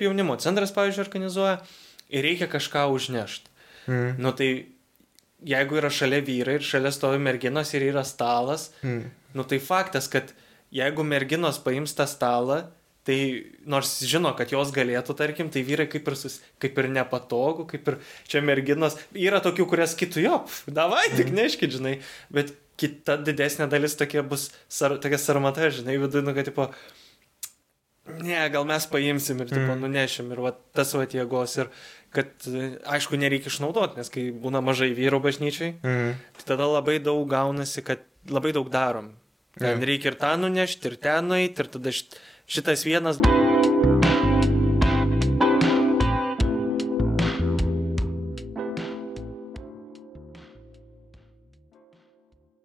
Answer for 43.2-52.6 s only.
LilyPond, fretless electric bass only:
\new Staff \with { instrumentName = "Fretless electric bass" } { \clef bass \time 4/4 \key a \dorian \tempo 4 = 76 r8. c,16 r16 g,,4~ g,,16 c,16 r8. a,,16 r16 | r8. a,,16 r16 e,4~ e,16 a,,16 r8. a,,16 r16 | r8. d,16 r16 a,,4~ a,,16 d,16 r8. d,16 r16 | }